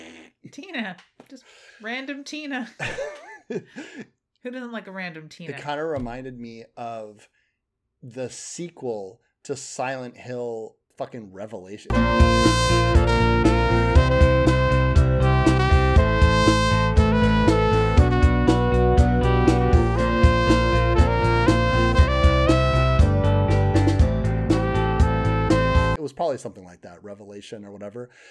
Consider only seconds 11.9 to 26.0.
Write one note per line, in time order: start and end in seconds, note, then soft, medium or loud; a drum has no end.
11.90 12.10 A#1 loud
11.90 12.97 C5 loud
11.94 12.44 A#2 medium
11.94 13.95 A#2 medium
11.94 12.44 D3 medium
11.94 12.44 A#3 loud
11.94 12.46 C4 medium
11.94 12.45 F4 loud
11.94 closed hi-hat medium
12.19 12.40 A#1 loud
12.19 12.68 F4 medium
12.19 kick loud
12.19 closed hi-hat medium
12.43 12.65 A#1 medium
12.43 12.70 D3 medium
12.43 12.70 A#3 medium
12.43 12.70 C4 medium
12.43 13.18 A#4 medium
12.43 snare loud
12.43 closed hi-hat medium
12.69 12.90 A#1 loud
12.69 12.94 A#3 soft
12.69 12.94 C4 soft
12.69 12.94 F4 medium
12.69 13.43 F4 medium
12.69 snare soft
12.69 closed hi-hat medium
12.94 13.15 A#1 loud
12.94 13.45 A#2 medium
12.94 13.43 D3 medium
12.94 14.00 A#3 medium
12.94 13.44 A#3 medium
12.94 13.45 C4 medium
12.94 13.46 F4 medium
12.94 13.07 A4 medium
12.94 kick medium
12.94 closed hi-hat medium
13.07 13.42 A#4 loud
13.19 13.41 A#1 loud
13.19 14.00 A#4 medium
13.19 closed hi-hat medium
13.44 13.65 A#1 loud
13.44 13.70 D3 medium
13.44 13.70 A#3 medium
13.44 13.70 C4 medium
13.44 14.00 F4 medium
13.44 13.68 F4 medium
13.44 13.98 A#4 medium
13.44 snare loud
13.44 closed hi-hat medium
13.69 13.91 A#1 medium
13.69 13.95 A#3 soft
13.69 15.69 C4 medium
13.69 13.95 C4 soft
13.69 13.95 F4 medium
13.69 open hi-hat medium
13.95 14.16 C2 loud
13.95 14.45 C3 medium
13.95 15.95 C3 medium
13.95 14.45 E3 medium
13.95 14.45 G3 medium
13.95 14.47 C4 medium
13.95 14.47 E4 medium
13.95 14.08 C5 loud
13.95 kick loud
13.95 closed hi-hat medium
14.10 14.44 C5 medium
14.20 14.41 C2 medium
14.20 14.69 E4 medium
14.20 kick medium
14.20 closed hi-hat medium
14.45 14.66 C2 medium
14.45 14.71 G3 medium
14.45 14.70 C4 medium
14.45 14.69 E4 medium
14.45 15.20 C5 medium
14.45 14.93 C5 medium
14.45 snare loud
14.45 closed hi-hat medium
14.70 14.91 C2 medium
14.70 14.95 G3 soft
14.70 14.96 C4 soft
14.70 15.44 E4 medium
14.70 14.95 E4 soft
14.70 closed hi-hat medium
14.95 15.16 C2 loud
14.95 15.46 C3 medium
14.95 15.46 E3 medium
14.95 16.01 G3 medium
14.95 15.46 G3 medium
14.95 15.48 C4 medium
14.95 15.49 E4 medium
14.95 kick medium
14.95 closed hi-hat medium
15.20 15.41 C2 loud
15.20 15.57 G4 medium
15.20 16.01 C5 medium
15.20 closed hi-hat medium
15.45 15.66 C2 loud
15.45 15.71 E3 medium
15.45 15.71 G3 medium
15.45 15.70 C4 medium
15.45 16.00 E4 medium
15.45 snare loud
15.45 closed hi-hat medium
15.49 15.69 E4 medium
15.59 15.94 G4 medium
15.69 15.91 C2 loud
15.69 15.96 G3 soft
15.69 16.00 C4 medium
15.69 15.96 C4 soft
15.69 15.96 E4 medium
15.69 kick medium
15.69 open hi-hat medium
15.95 16.17 A1 loud
15.95 17.96 A2 medium
15.95 16.46 A2 medium
15.95 16.47 E3 medium
15.95 16.44 A3 medium
15.95 16.45 C4 medium
15.95 16.46 E4 medium
15.95 16.94 C5 loud
15.95 kick loud
15.95 closed hi-hat medium
16.21 16.42 A1 loud
16.21 16.70 A4 medium
16.21 kick medium
16.21 closed hi-hat medium
16.45 16.67 A1 medium
16.45 16.96 A3 medium
16.45 16.96 C4 medium
16.45 16.96 E4 medium
16.45 snare loud
16.45 closed hi-hat medium
16.71 16.92 A1 medium
16.71 17.46 A4 medium
16.71 snare soft
16.71 closed hi-hat medium
16.96 17.17 A1 medium
16.96 17.46 A2 medium
16.96 17.47 E3 medium
16.96 18.02 A3 medium
16.96 17.46 A3 medium
16.96 17.46 C4 medium
16.96 17.47 E4 medium
16.96 17.14 A4 medium
16.96 17.48 B4 medium
16.96 kick loud
16.96 closed hi-hat medium
17.12 17.48 B4 loud
17.22 17.42 A1 loud
17.22 18.02 B4 medium
17.22 closed hi-hat medium
17.46 17.67 A1 loud
17.46 17.72 A3 medium
17.46 17.72 C4 medium
17.46 17.72 E4 medium
17.46 18.02 A4 medium
17.46 18.01 A4 medium
17.46 17.71 B4 medium
17.46 snare loud
17.46 closed hi-hat medium
17.71 17.92 A1 medium
17.71 17.97 A3 soft
17.71 18.02 C4 medium
17.71 17.97 C4 soft
17.71 17.97 E4 medium
17.71 17.97 B4 medium
17.71 open hi-hat medium
17.96 18.18 B1 loud
17.96 18.47 B2 medium
17.96 19.71 B2 medium
17.96 18.46 F#3 medium
17.96 18.46 B3 medium
17.96 18.49 D4 medium
17.96 18.48 F#4 medium
17.96 18.11 F#4 medium
17.96 kick loud
17.96 closed hi-hat medium
18.11 18.45 F#4 medium
18.22 18.43 B1 medium
18.22 18.71 F#4 medium
18.22 kick loud
18.22 closed hi-hat medium
18.47 18.68 B1 medium
18.47 18.97 F#3 medium
18.47 18.97 B3 medium
18.47 18.98 D4 medium
18.47 18.94 F#4 medium
18.47 18.98 F#4 medium
18.47 19.20 B4 medium
18.47 snare loud
18.47 closed hi-hat medium
18.72 18.93 B1 medium
18.72 19.46 F#4 medium
18.72 closed hi-hat medium
18.97 19.18 B1 loud
18.97 19.48 B2 medium
18.97 19.47 F#3 medium
18.97 19.78 B3 medium
18.97 19.48 B3 medium
18.97 19.49 D4 medium
18.97 19.48 F#4 medium
18.97 kick medium
18.97 closed hi-hat medium
19.21 19.43 B1 loud
19.21 19.58 G4 medium
19.21 19.77 B4 medium
19.21 closed hi-hat medium
19.47 19.68 B1 loud
19.47 19.73 F#3 medium
19.47 19.74 B3 medium
19.47 19.74 D4 medium
19.47 19.78 F#4 medium
19.47 19.73 F#4 medium
19.47 snare loud
19.47 closed hi-hat medium
19.60 19.98 G4 medium
19.72 20.14 A#1 loud
19.72 19.96 A#2 medium
19.72 19.98 C4 medium
19.72 19.98 F4 medium
19.72 kick loud
19.72 open hi-hat medium
19.76 19.98 A#3 soft
19.96 21.98 A#2 medium
19.96 20.48 A#2 medium
19.96 20.46 D3 medium
19.96 20.47 A#3 medium
19.96 20.49 C4 loud
19.96 20.49 F4 loud
19.96 20.94 C5 loud
19.96 closed hi-hat medium
20.22 20.44 A#1 loud
20.22 20.71 F4 medium
20.22 kick loud
20.22 closed hi-hat medium
20.47 20.68 A#1 medium
20.47 20.73 D3 medium
20.47 20.73 A#3 medium
20.47 20.74 C4 medium
20.47 20.72 F4 medium
20.47 21.21 A#4 medium
20.47 snare loud
20.47 closed hi-hat medium
20.72 20.94 A#1 loud
20.72 20.98 A#3 soft
20.72 20.99 C4 soft
20.72 21.46 F4 medium
20.72 20.98 F4 medium
20.72 closed hi-hat medium
20.95 21.19 A#1 loud
20.95 21.49 A#2 medium
20.95 22.03 A#3 medium
20.95 21.09 A4 medium
20.95 kick medium
20.95 closed hi-hat medium
20.99 21.48 D3 medium
20.99 21.49 A#3 medium
20.99 21.49 C4 medium
20.99 21.50 F4 medium
21.08 21.48 A#4 medium
21.22 21.44 A#1 medium
21.22 22.03 A#4 medium
21.22 closed hi-hat medium
21.47 21.69 A#1 loud
21.47 21.74 D3 medium
21.47 21.74 A#3 medium
21.47 22.03 F4 medium
21.47 21.94 C5 loud
21.47 snare loud
21.47 closed hi-hat medium
21.51 21.75 C4 medium
21.51 21.73 F4 medium
21.72 21.94 A#1 medium
21.72 22.03 C4 medium
21.72 21.99 F4 medium
21.72 open hi-hat medium
21.76 22.00 A#3 soft
21.76 22.00 C4 medium
21.95 22.19 C2 loud
21.95 23.04 C3 medium
21.95 22.10 C5 loud
21.95 kick loud
21.95 closed hi-hat medium
22.00 22.49 C3 medium
22.00 22.49 E3 medium
22.00 22.51 G3 medium
22.00 22.50 C4 medium
22.00 22.50 E4 medium
22.08 22.49 D5 loud
22.22 22.44 C2 medium
22.22 22.72 E4 medium
22.22 kick medium
22.22 closed hi-hat medium
22.47 22.69 C2 medium
22.47 22.75 E3 medium
22.47 22.75 G3 medium
22.47 23.03 C5 medium
22.47 22.98 E5 loud
22.47 snare loud
22.47 closed hi-hat medium
22.52 22.75 C4 medium
22.52 22.74 E4 medium
22.73 22.94 C2 medium
22.73 23.00 C4 soft
22.73 23.04 E4 medium
22.73 23.00 E4 medium
22.73 closed hi-hat medium
22.78 22.99 G3 soft
22.99 23.20 G1 loud
22.99 24.78 G3 medium
22.99 23.53 G3 medium
22.99 23.50 A3 medium
22.99 23.50 D4 medium
22.99 23.52 G4 medium
22.99 23.51 B4 medium
22.99 kick loud
22.99 closed hi-hat medium
23.24 23.44 G1 medium
23.24 24.74 A4 medium
23.24 closed hi-hat medium
23.48 23.69 G1 loud
23.48 23.75 A3 medium
23.48 23.75 D4 medium
23.48 24.50 G4 medium
23.48 23.74 G4 medium
23.48 snare medium
23.52 23.73 B4 medium
23.74 23.95 G1 medium
23.74 24.05 D4 medium
23.74 24.00 D4 medium
23.74 24.00 G4 medium
23.74 23.99 B4 medium
23.74 snare medium
23.87 snare medium
23.99 24.20 A1 medium
23.99 25.96 A2 medium
23.99 24.25 A2 medium
23.99 24.25 E3 medium
23.99 24.25 G3 medium
23.99 24.24 C4 medium
23.99 24.23 G4 medium
23.99 kick loud
23.99 closed hi-hat medium
24.24 24.45 A1 medium
24.24 24.50 G3 soft
24.24 24.99 C4 medium
24.24 24.50 C4 soft
24.24 24.49 G4 soft
24.24 closed hi-hat medium
24.49 24.70 A1 medium
24.49 24.75 A2 medium
24.49 24.75 E3 medium
24.49 24.75 G3 medium
24.49 24.74 C4 medium
24.49 25.24 E4 medium
24.49 24.73 G4 medium
24.49 25.04 G4 medium
24.49 snare loud
24.49 closed hi-hat medium
24.74 24.95 A1 medium
24.74 25.00 G3 soft
24.74 25.00 C4 soft
24.74 25.00 G4 soft
24.74 25.74 A4 medium
24.74 closed hi-hat medium
24.99 25.20 A1 medium
24.99 25.25 E3 medium
24.99 25.26 G3 medium
24.99 25.49 C4 medium
24.99 25.25 C4 medium
24.99 25.24 G4 medium
24.99 25.50 A4 medium
24.99 kick medium
24.99 closed hi-hat medium
25.25 25.46 A1 medium
25.25 25.50 G3 soft
25.25 25.50 C4 soft
25.25 25.96 E4 soft
25.25 25.50 G4 medium
25.25 closed hi-hat medium
25.50 25.71 A1 loud
25.50 25.96 A2 medium
25.50 25.96 E3 medium
25.50 25.96 G3 medium
25.50 25.96 C4 medium
25.50 25.96 G4 medium
25.50 25.96 C5 medium
25.50 snare loud
25.50 closed hi-hat medium
25.75 25.96 A1 medium
25.75 25.96 A4 medium
25.75 kick medium
25.75 open hi-hat medium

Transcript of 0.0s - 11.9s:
Tina, just random Tina. Who doesn't like a random Tina? It kind of reminded me of the sequel to Silent Hill fucking Revelation.